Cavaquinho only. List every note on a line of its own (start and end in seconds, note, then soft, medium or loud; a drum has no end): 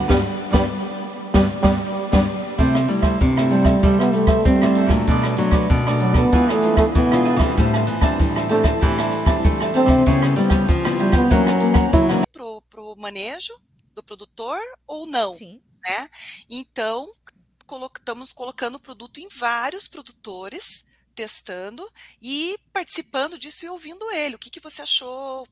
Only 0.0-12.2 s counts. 0.08 0.19 G4 medium
0.08 0.19 B4 loud
0.08 0.19 D5 medium
0.53 0.64 G4 medium
0.53 0.64 B4 medium
0.53 0.64 D5 loud
1.34 1.44 G4 medium
1.34 1.45 B4 medium
1.34 1.44 D5 medium
1.64 1.74 G4 medium
1.64 1.74 B4 medium
1.64 1.74 D5 medium
2.13 2.22 G4 loud
2.13 2.23 B4 medium
2.13 2.22 D5 medium
2.58 2.73 E4 medium
2.58 2.73 A4 medium
2.58 2.73 C5 medium
2.58 2.74 E5 medium
2.75 2.87 A4 soft
2.75 2.88 C5 soft
2.75 2.88 E5 medium
2.88 muted cavaquinho stroke soft
3.02 3.19 A4 medium
3.02 3.19 C5 medium
3.02 3.18 E5 medium
3.21 muted cavaquinho stroke soft
3.37 3.50 A4 soft
3.37 3.51 C5 soft
3.37 3.51 E5 soft
3.51 3.66 E4 soft
3.51 3.66 A4 medium
3.51 3.65 C5 medium
3.51 3.64 E5 medium
3.65 3.82 A4 medium
3.65 3.82 C5 medium
3.65 3.81 E5 medium
3.84 3.98 E4 medium
3.84 3.99 A4 medium
3.84 3.99 C5 medium
3.84 3.99 E5 medium
4.00 4.29 A4 soft
4.00 4.28 C5 soft
4.00 4.27 E5 soft
4.28 4.60 A4 medium
4.28 4.60 C5 medium
4.28 4.59 E5 medium
4.63 4.76 A4 soft
4.63 4.77 C5 soft
4.63 4.77 E5 soft
4.77 4.91 E4 medium
4.77 4.91 A4 medium
4.77 4.90 C5 medium
4.77 4.89 E5 medium
4.90 5.07 A4 soft
4.90 5.06 C5 soft
4.90 5.06 E5 soft
5.08 5.23 D4 medium
5.08 5.23 A4 medium
5.08 5.23 B4 medium
5.08 5.24 D5 medium
5.25 5.38 A4 soft
5.25 5.38 B4 soft
5.25 5.39 D5 medium
5.39 muted cavaquinho stroke soft
5.53 5.69 A4 medium
5.53 5.69 B4 medium
5.53 5.68 D5 medium
5.71 muted cavaquinho stroke soft
5.87 6.00 A4 soft
5.87 6.01 B4 soft
5.87 6.01 D5 medium
6.01 6.16 D4 soft
6.01 6.15 A4 medium
6.01 6.14 B4 medium
6.01 6.13 D5 medium
6.14 6.31 A4 medium
6.14 6.31 B4 medium
6.14 6.30 D5 medium
6.32 6.47 D4 medium
6.32 6.47 G#4 medium
6.32 6.48 B4 medium
6.32 6.48 E5 medium
6.49 6.76 G#4 soft
6.49 6.75 B4 soft
6.49 6.74 E5 soft
6.75 7.08 G#4 medium
6.75 7.08 B4 medium
6.75 7.07 E5 medium
7.11 7.23 G#4 soft
7.11 7.24 B4 soft
7.11 7.25 E5 medium
7.24 7.39 D4 medium
7.24 7.40 G#4 medium
7.24 7.39 B4 medium
7.24 7.38 E5 medium
7.39 7.56 G#4 soft
7.39 7.55 B4 soft
7.39 7.55 E5 soft
7.57 7.72 G4 medium
7.57 7.72 C5 medium
7.57 7.72 E5 medium
7.57 7.73 A5 medium
7.74 7.87 C5 soft
7.74 7.87 E5 soft
7.74 7.88 A5 medium
7.88 muted cavaquinho stroke soft
8.02 8.18 C5 medium
8.02 8.18 E5 medium
8.02 8.17 A5 medium
8.21 muted cavaquinho stroke soft
8.36 8.49 C5 soft
8.36 8.49 E5 soft
8.36 8.50 A5 soft
8.49 8.64 G4 soft
8.49 8.64 C5 soft
8.49 8.63 E5 medium
8.49 8.62 A5 medium
8.63 8.80 C5 medium
8.63 8.80 E5 medium
8.63 8.79 A5 medium
8.81 8.96 G4 medium
8.81 8.96 C5 medium
8.81 8.97 E5 medium
8.81 8.97 A5 medium
8.99 9.27 C5 soft
8.99 9.26 E5 soft
8.99 9.25 A5 medium
9.27 9.58 C5 medium
9.27 9.58 E5 medium
9.27 9.58 A5 medium
9.61 9.74 C5 soft
9.61 9.74 E5 soft
9.61 9.75 A5 soft
9.74 9.89 G4 medium
9.74 9.89 C5 medium
9.74 9.88 E5 medium
9.74 9.87 A5 medium
9.88 10.05 E5 soft
9.88 10.04 A5 medium
10.06 10.21 E4 medium
10.06 10.21 B4 medium
10.06 10.22 C#5 medium
10.06 10.22 G5 medium
10.23 10.36 B4 soft
10.23 10.36 C#5 soft
10.23 10.36 G5 soft
10.37 muted cavaquinho stroke soft
10.50 10.67 B4 medium
10.50 10.67 C#5 medium
10.50 10.66 G5 medium
10.69 muted cavaquinho stroke soft
10.86 10.98 B4 soft
10.86 10.98 C#5 soft
10.86 10.99 G5 soft
10.98 11.13 E4 soft
10.98 11.13 B4 soft
10.98 11.12 C#5 medium
10.98 11.11 G5 medium
11.13 11.29 B4 medium
11.13 11.29 C#5 medium
11.13 11.28 G5 medium
11.30 11.45 E4 medium
11.30 11.45 A#4 medium
11.30 11.46 C#5 medium
11.30 11.46 F#5 medium
11.47 11.75 A#4 soft
11.47 11.74 C#5 soft
11.47 11.73 F#5 soft
11.74 12.07 A#4 medium
11.74 12.07 C#5 medium
11.74 12.06 F#5 medium
12.09 12.21 A#4 soft
12.09 12.21 C#5 soft
12.09 12.22 F#5 soft